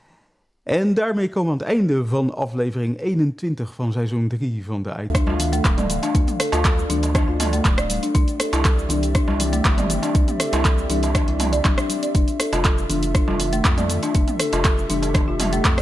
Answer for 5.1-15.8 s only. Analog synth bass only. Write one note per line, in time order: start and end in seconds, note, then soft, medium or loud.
5.10 5.24 D2 medium
5.28 5.61 D2 medium
5.65 5.99 D1 loud
6.15 6.25 D2 loud
6.53 6.86 D2 loud
6.90 7.24 D2 medium
7.28 7.61 D2 loud
7.65 7.99 D1 loud
8.15 8.25 C2 loud
8.53 8.86 C2 loud
8.90 9.24 C2 medium
9.28 9.61 C2 loud
9.65 9.99 G1 loud
10.15 10.25 C2 loud
10.53 10.86 C2 loud
10.90 11.24 C2 medium
11.28 11.61 C2 loud
11.65 11.75 G1 medium
12.15 12.25 F1 loud
12.53 12.86 F1 loud
12.90 13.24 F1 medium
13.28 13.61 F1 loud
13.65 13.99 F2 loud
14.15 14.25 F1 loud
14.53 14.86 F1 loud
14.90 15.24 F1 medium
15.28 15.61 F1 loud
15.65 15.82 F2 loud